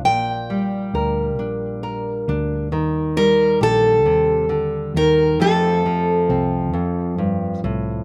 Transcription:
<<
  \new Staff \with { instrumentName = "Steel-string acoustic guitar" } { \time 6/8 \key f \mixolydian \tempo 4. = 45 g''4. r4. | r8 bes'8 a'4 r8 bes'8 | a'2 r4 | }
  \new Staff \with { instrumentName = "Nylon-string guitar" } { \clef bass \time 6/8 \key f \mixolydian << { r4 bes'8 d'8 bes'8 d'8 | r4 g'2 | <f a c' g'>4 c'2 | } \\ { bes,8 g2~ g8 | ees8 g4 c8 d8 ees8 | f,8 f4 f,8 g,8 a,8 | } >> }
  \new Staff \with { instrumentName = "Fretless electric bass" } { \clef bass \time 6/8 \key f \mixolydian bes,,4 d,8 bes,,4 d,8 | ees,4 bes,,8 ees,4 ees,8 | f,4 c,8 f,4 c,8 | }
>>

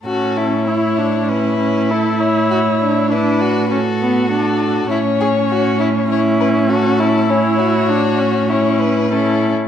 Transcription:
<<
  \new Staff \with { instrumentName = "Violin" } { \time 4/4 \key b \dorian \tempo 4 = 100 a'4 cis''4 b'4 a'8 cis''8~ | cis''4 b'4 a'4 a'4 | cis''2 cis''8 b'8 a'4 | cis''2 cis''8 b'8 a'8 r8 | }
  \new Staff \with { instrumentName = "Violin" } { \time 4/4 \key b \dorian fis'8 e'4. e'2 | fis'8 d'8 e'8 fis'8 fis'2 | e'8 gis'8 fis'8 e'8 e'4 fis'8 e'8 | cis'8 fis'4. e'4 e'8 r8 | }
  \new Staff \with { instrumentName = "Viola" } { \time 4/4 \key b \dorian cis'4 e'8 d'8 cis'8 cis'8 e'4~ | e'4 d'4 cis'8 b8 d'4 | cis'2 cis'2 | e'4 d'8 cis'4. cis'8 r8 | }
  \new Staff \with { instrumentName = "Cello" } { \clef bass \time 4/4 \key b \dorian a,1~ | a,1 | a,1~ | a,2.~ a,8 r8 | }
>>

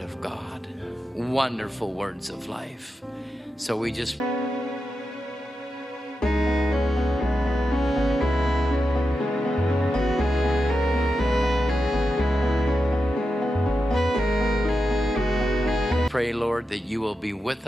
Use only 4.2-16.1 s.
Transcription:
<<
  \new Staff \with { instrumentName = "Cello" } { \time 4/4 \key cis \dorian \tempo 4 = 121 r1 | dis'4 cis'4 b4 cis'4 | e'4. r2 fis'8 | gis'4 ais'4 b'4 gis'4 |
e'4. r2 b'8 | ais'4 gis'4 fis'4 gis'8 b'8 | }
  \new Staff \with { instrumentName = "String section" } { \time 4/4 \key cis \dorian <cis' b' cis''>1 | <cis e b>1~ | <cis e b>1~ | <cis e b>1~ |
<cis e b>1 | <b, gis dis'>1 | }
  \new Staff \with { instrumentName = "Upright piano" } { \time 4/4 \key cis \dorian r1 | gis8 b8 cis'8 b8 gis8 b8 cis'8 b8 | gis8 b8 cis'8 b8 gis8 b8 cis'8 b8 | gis8 b8 cis'8 b8 gis8 b8 cis'8 b8 |
gis8 b8 cis'8 b8 gis8 b8 cis'8 b8 | gis8 b8 dis'8 b8 gis8 b8 dis'8 b8 | }
  \new Staff \with { instrumentName = "Analog synth bass" } { \clef bass \time 4/4 \key cis \dorian r1 | cis,4.~ cis,16 r16 b,,4~ b,,16 r16 gis,,16 r16 | cis,4.~ cis,16 r4 fis,8 r16 gis,,16 r16 | cis,4.~ cis,16 r16 b,,4~ b,,16 r16 gis,,16 r16 |
cis,4.~ cis,16 r4 fis,16 gis,,8 e,16 r16 | gis,,4.~ gis,,16 r16 fis,,4~ fis,,16 r16 dis,16 r16 | }
>>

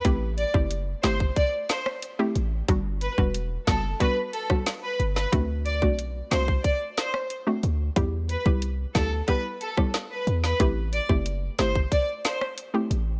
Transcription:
<<
  \new Staff \with { instrumentName = "Violin section" } { \time 4/4 \key a \dorian \tempo 4 = 91 r8 d''16 r8. c''16 r16 d''16 r16 c''16 r4 r16 | r8 b'16 r8. a'16 r16 b'16 r16 a'16 r8 b'16 r16 b'16 | r8 d''16 r8. c''16 r16 d''16 r16 c''16 r4 r16 | r8 b'16 r8. a'16 r16 b'16 r16 a'16 r8 b'16 r16 b'16 |
r8 d''16 r8. c''16 r16 d''16 r16 c''16 r4 r16 | }
  \new Staff \with { instrumentName = "Synth pluck" } { \time 4/4 \key a \dorian <a c' e' g'>8. <a c' e' g'>8. <a c' e' g'>8 r4 r16 <a c' e' g'>16 r8 | <g b d' fis'>8. <g b d' fis'>16 r8 <g b d' fis'>16 r16 <g b d' fis'>16 r8 <g b d' fis'>16 r4 | <a c' d' fis'>8. <a c' d' fis'>8. <a c' d' fis'>8 r4 r16 <a c' d' fis'>16 r8 | <g b e' g'>8. <g b e' g'>16 r8 <g b e' g'>16 r16 <g b e' g'>16 r8 <g b e' g'>16 r4 |
<a c' e' g'>8. <a c' e' g'>8. <a c' e' g'>8 r4 r16 <a c' e' g'>16 r8 | }
  \new Staff \with { instrumentName = "808-style bass" } { \clef bass \time 4/4 \key a \dorian a,,8. fis,,8. g,,8 r4. a,,8 | g,,8. e,,8. fis,,8 r4. g,,8 | d,8. b,,8. c,8 r4. d,8 | e,8. c,8. d,8 r4. e,8 |
a,,8. fis,,8. g,,8 r4. a,,8 | }
  \new DrumStaff \with { instrumentName = "Drums" } \drummode { \time 4/4 <hh bd>8 hh16 bd16 hh8 <hh sn>16 bd16 <hh bd>8 <hh sn>16 ss16 hh8 hh8 | <hh bd>8 hh16 bd16 hh8 <hh bd sn>8 <hh bd>8 hh16 <bd ss>16 <hh sn>8 hh16 sn16 | <hh bd>8 hh16 bd16 hh8 <hh sn>16 bd16 <hh bd>8 <hh sn>16 ss16 hh8 hh8 | <hh bd>8 hh16 bd16 hh8 <hh bd sn>8 <hh bd>8 hh16 <bd ss>16 <hh sn>8 hh16 sn16 |
<hh bd>8 hh16 bd16 hh8 <hh sn>16 bd16 <hh bd>8 <hh sn>16 ss16 hh8 hh8 | }
>>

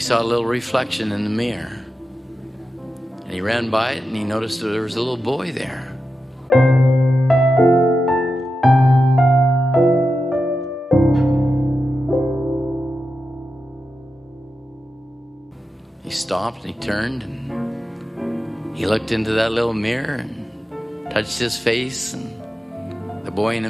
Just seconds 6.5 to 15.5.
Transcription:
<<
  \new Staff \with { instrumentName = "Grand piano" } { \time 4/4 \key c \major \tempo 4 = 104 << { c''4. e''8 f''4 a''4 | g''4 f''4 e''4 d''4 | c''1~ | c''1 | } \\ { r1 | r1 | r2 <e' g' c''>2~ | <e' g' c''>1 | } >> }
  \new Staff \with { instrumentName = "Grand piano" } { \clef bass \time 4/4 \key c \major c2 <f c' a'>2 | c2 <f d' b'>2 | <c, g,>1~ | <c, g,>1 | }
>>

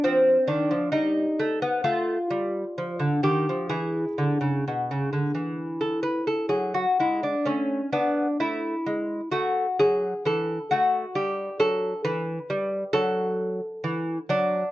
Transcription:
<<
  \new Staff \with { instrumentName = "Lute" } { \time 4/4 \key e \mixolydian \tempo 4 = 66 << { c'8 d'8 ees'4 f'4. g'8 | gis'2~ gis'16 a'16 b'16 a'16 gis'16 fis'16 e'16 d'16 | cis'8 d'8 e'4 fis'8 gis'8 a'8 fis'8 | g'8 a'8 b'4 a'4. d'8 | } \\ { r1 | e'1 | r1 | r1 | } >> }
  \new Staff \with { instrumentName = "Lute" } { \clef bass \time 4/4 \key e \mixolydian f8 ees16 f16 g8 a16 b16 a8 g8 f16 d16 ees16 f16 | e8 d16 cis16 b,16 cis16 d16 e4~ e16 fis8 gis8 | a8 b8 a8 gis8 a8 fis8 e8 a8 | g8 fis8 e8 g8 fis4 e8 fis8 | }
>>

